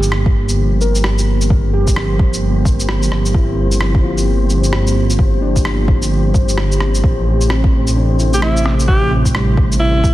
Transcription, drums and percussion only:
0.03 shaker
0.12 cross-stick
0.26 kick
0.49 shaker
0.81 shaker
0.95 shaker
1.04 cross-stick
1.18 shaker
1.41 shaker
1.50 kick
1.87 kick, shaker
1.96 cross-stick
2.19 kick
2.34 shaker
2.65 kick, shaker
2.80 shaker
2.89 cross-stick
3.03 shaker
3.12 cross-stick
3.26 shaker
3.34 kick
3.72 shaker
3.81 cross-stick
3.95 kick
4.18 shaker
4.50 shaker
4.64 shaker
4.73 cross-stick
4.87 shaker
5.10 shaker
5.19 kick
5.56 kick, shaker
5.65 cross-stick
5.88 kick
6.02 shaker
6.34 kick, shaker
6.49 shaker
6.58 cross-stick
6.72 shaker
6.80 cross-stick
6.95 shaker
7.04 kick
7.41 shaker
7.50 cross-stick
7.64 kick
7.87 shaker
8.19 shaker
8.34 shaker
8.42 cross-stick
8.57 shaker
8.66 cross-stick
8.80 shaker
8.88 kick
9.25 kick, shaker
9.35 cross-stick
9.57 kick
9.72 shaker
10.04 kick, shaker

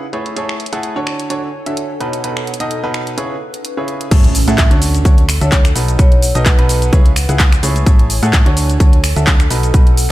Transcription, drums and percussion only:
0.13 closed hi-hat
0.26 closed hi-hat
0.36 closed hi-hat
0.49 finger snap
0.60 closed hi-hat
0.66 closed hi-hat
0.73 closed hi-hat
0.83 closed hi-hat
1.07 finger snap
1.20 closed hi-hat
1.30 closed hi-hat
1.66 closed hi-hat
1.77 closed hi-hat
2.01 closed hi-hat
2.13 closed hi-hat
2.24 closed hi-hat
2.37 finger snap
2.47 closed hi-hat
2.54 closed hi-hat
2.60 closed hi-hat
2.71 closed hi-hat
2.94 finger snap, closed hi-hat
3.07 closed hi-hat
3.18 closed hi-hat
3.54 closed hi-hat
3.65 closed hi-hat
3.88 closed hi-hat
4.01 closed hi-hat
4.11 kick, closed hi-hat, crash, shaker
4.24 closed hi-hat
4.35 open hi-hat, shaker
4.48 closed hi-hat, shaker
4.58 kick, clap, closed hi-hat, shaker
4.71 closed hi-hat
4.82 open hi-hat, shaker
4.95 closed hi-hat, shaker
5.05 kick, closed hi-hat, shaker
5.18 closed hi-hat
5.29 finger snap, open hi-hat, shaker
5.41 closed hi-hat, shaker
5.52 kick, clap, closed hi-hat, shaker
5.65 finger snap, closed hi-hat, shaker
5.76 open hi-hat, shaker
5.88 closed hi-hat, shaker
5.99 kick, closed hi-hat, shaker
6.12 closed hi-hat
6.22 open hi-hat, shaker
6.35 closed hi-hat, shaker
6.46 kick, clap, closed hi-hat, shaker
6.59 closed hi-hat
6.69 open hi-hat, shaker
6.82 closed hi-hat, shaker
6.93 kick, closed hi-hat, shaker
7.06 closed hi-hat
7.16 finger snap, open hi-hat, shaker
7.29 closed hi-hat, shaker
7.39 kick, clap, closed hi-hat, shaker
7.52 finger snap, closed hi-hat, shaker
7.63 open hi-hat, shaker
7.76 closed hi-hat, shaker
7.86 kick, closed hi-hat, shaker
7.99 closed hi-hat
8.10 open hi-hat, shaker
8.23 closed hi-hat, shaker
8.33 kick, clap, closed hi-hat, shaker
8.46 closed hi-hat
8.57 open hi-hat, shaker
8.70 closed hi-hat, shaker
8.80 kick, closed hi-hat, shaker
8.93 closed hi-hat
9.04 finger snap, open hi-hat, shaker
9.16 closed hi-hat, shaker
9.27 kick, clap, closed hi-hat, shaker
9.40 finger snap, closed hi-hat, shaker
9.51 open hi-hat, shaker
9.63 closed hi-hat, shaker
9.74 kick, closed hi-hat, shaker
9.87 closed hi-hat
9.97 open hi-hat, shaker

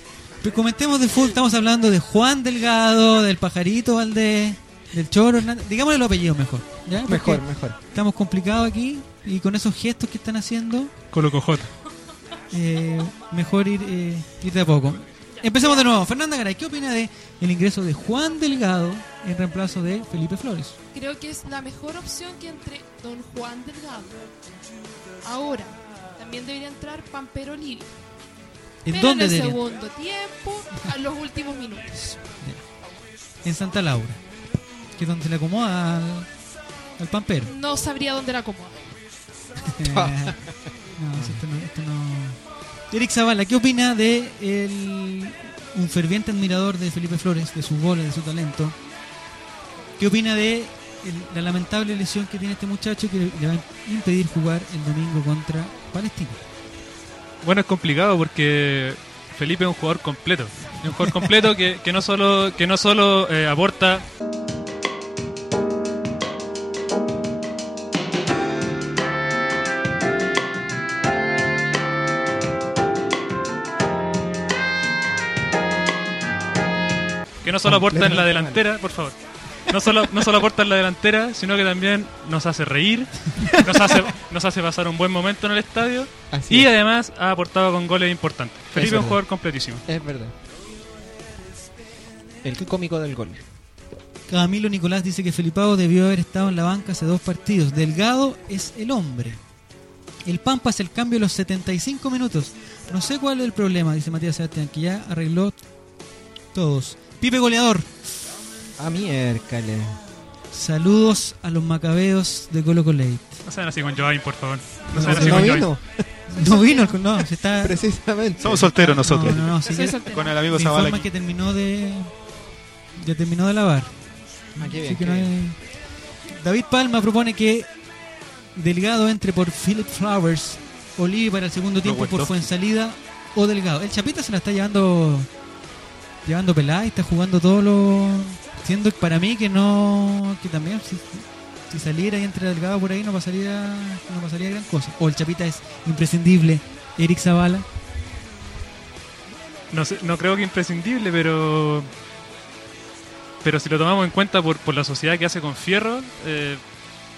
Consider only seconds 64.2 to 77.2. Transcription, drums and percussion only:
64.33 closed hi-hat
64.48 kick, closed hi-hat
64.67 cross-stick, closed hi-hat
64.83 cross-stick, closed hi-hat
65.01 closed hi-hat
65.17 kick, closed hi-hat
65.37 closed hi-hat
65.52 kick, closed hi-hat
65.70 closed hi-hat
65.85 closed hi-hat
66.05 kick, closed hi-hat
66.21 cross-stick, closed hi-hat
66.40 closed hi-hat
66.55 closed hi-hat
66.74 cross-stick, closed hi-hat
66.89 closed hi-hat
67.08 kick, closed hi-hat
67.24 kick, closed hi-hat
67.43 cross-stick, closed hi-hat
67.59 closed hi-hat
67.77 closed hi-hat
67.93 snare, closed hi-hat
68.12 snare, closed hi-hat
68.27 kick, closed hi-hat, crash, muted conga, low conga
68.61 kick, closed hi-hat, high conga
68.81 closed hi-hat
68.97 cross-stick, closed hi-hat, high conga
69.31 closed hi-hat, low conga
69.50 cross-stick, closed hi-hat
69.65 closed hi-hat, muted conga
69.85 kick, closed hi-hat
70.01 closed hi-hat, high conga
70.20 cross-stick, closed hi-hat, high conga
70.35 cross-stick, closed hi-hat
70.54 closed hi-hat, high conga
70.69 closed hi-hat, low conga
70.89 closed hi-hat
71.04 kick, closed hi-hat, low conga
71.23 muted conga
71.37 kick, closed hi-hat, high conga
71.58 closed hi-hat
71.74 cross-stick, closed hi-hat, high conga
71.93 muted conga
72.07 closed hi-hat, low conga
72.26 cross-stick, closed hi-hat
72.41 kick, closed hi-hat, muted conga
72.61 closed hi-hat, muted conga
72.76 kick, closed hi-hat, high conga
72.95 cross-stick, closed hi-hat, high conga
73.11 cross-stick, closed hi-hat, muted conga
73.30 kick, closed hi-hat, high conga
73.45 closed hi-hat, low conga
73.65 closed hi-hat
73.80 kick, closed hi-hat, low conga
73.99 muted conga
74.13 kick, closed hi-hat, high conga
74.34 closed hi-hat
74.49 cross-stick, closed hi-hat, high conga
74.68 muted conga
74.83 closed hi-hat, low conga
75.02 cross-stick, closed hi-hat
75.17 closed hi-hat, muted conga
75.37 kick, closed hi-hat
75.52 closed hi-hat, high conga
75.71 cross-stick, closed hi-hat, high conga
75.86 cross-stick, closed hi-hat
76.05 closed hi-hat, muted conga, high conga
76.21 closed hi-hat, low conga
76.41 closed hi-hat
76.55 kick, closed hi-hat, low conga
76.75 muted conga
76.88 kick, closed hi-hat, high conga
77.09 closed hi-hat

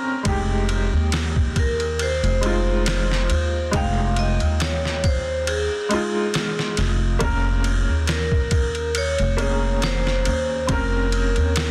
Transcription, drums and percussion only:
0.25 kick, ride
0.69 ride
1.12 snare, ride
1.36 kick
1.56 kick, ride
1.80 ride
1.99 ride
2.24 ride
2.43 ride
2.86 snare, ride
3.12 snare
3.30 ride
3.73 kick, ride
4.16 ride
4.40 ride
4.60 snare, ride
4.85 snare
5.04 kick, ride
5.47 ride
5.91 ride
6.34 snare, ride
6.59 snare
6.77 snare, ride
7.21 kick, ride
7.64 ride
8.07 snare, ride
8.32 kick
8.51 kick, ride
8.75 ride
8.95 ride
9.19 ride
9.38 ride
9.82 snare, ride
10.07 snare
10.25 ride
10.69 kick, ride
11.12 ride
11.36 ride
11.56 snare, ride

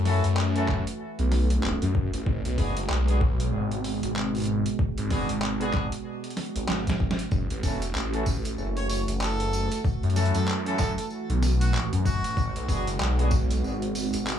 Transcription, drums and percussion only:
0.05 snare, open hi-hat
0.24 closed hi-hat
0.37 clap
0.56 closed hi-hat
0.68 kick, clap, snare
0.87 closed hi-hat
1.19 closed hi-hat
1.32 snare, open hi-hat
1.50 closed hi-hat
1.63 clap
1.82 closed hi-hat
1.95 kick
2.13 closed hi-hat
2.26 kick
2.45 closed hi-hat
2.58 kick, open hi-hat
2.77 closed hi-hat
2.90 clap
3.08 closed hi-hat
3.21 kick
3.40 closed hi-hat
3.71 closed hi-hat
3.84 open hi-hat
4.03 closed hi-hat
4.16 clap
4.35 closed hi-hat
4.37 closed hi-hat
4.38 closed hi-hat
4.40 closed hi-hat
4.42 closed hi-hat
4.44 closed hi-hat
4.45 closed hi-hat
4.66 closed hi-hat
4.79 kick
4.98 closed hi-hat
5.10 kick, snare, open hi-hat
5.29 closed hi-hat
5.42 clap
5.61 closed hi-hat
5.74 kick, clap, snare
5.92 closed hi-hat
6.24 closed hi-hat
6.30 closed hi-hat
6.37 snare, closed hi-hat, open hi-hat
6.46 closed hi-hat
6.56 closed hi-hat
6.69 snare, clap
6.87 kick, snare, closed hi-hat
7.00 kick
7.11 snare
7.19 closed hi-hat
7.31 kick, tambourine
7.50 closed hi-hat
7.63 kick, open hi-hat, tambourine
7.82 closed hi-hat, tambourine
7.95 clap, tambourine
8.14 closed hi-hat
8.26 kick, tambourine
8.45 closed hi-hat, tambourine
8.58 tambourine
8.77 closed hi-hat
8.89 open hi-hat, tambourine
9.08 closed hi-hat, tambourine
9.21 clap, tambourine
9.40 closed hi-hat
9.53 tambourine
9.71 closed hi-hat, tambourine
9.85 kick, tambourine
10.03 closed hi-hat
10.10 closed hi-hat
10.16 snare, closed hi-hat, open hi-hat, tambourine
10.26 closed hi-hat
10.34 closed hi-hat, tambourine
10.48 clap, tambourine
10.66 closed hi-hat
10.79 kick, clap, snare, tambourine
10.98 closed hi-hat, tambourine
11.10 tambourine
11.30 closed hi-hat
11.43 snare, open hi-hat, tambourine
11.61 closed hi-hat, tambourine
11.74 clap, tambourine
11.93 closed hi-hat
12.05 kick, tambourine
12.24 closed hi-hat, tambourine
12.37 kick, tambourine
12.56 closed hi-hat
12.69 kick, open hi-hat, tambourine
12.87 closed hi-hat, tambourine
13.00 clap, tambourine
13.19 closed hi-hat
13.31 kick, tambourine
13.50 closed hi-hat, tambourine
13.64 tambourine
13.82 closed hi-hat
13.95 open hi-hat, tambourine
14.13 closed hi-hat, tambourine
14.27 clap, tambourine

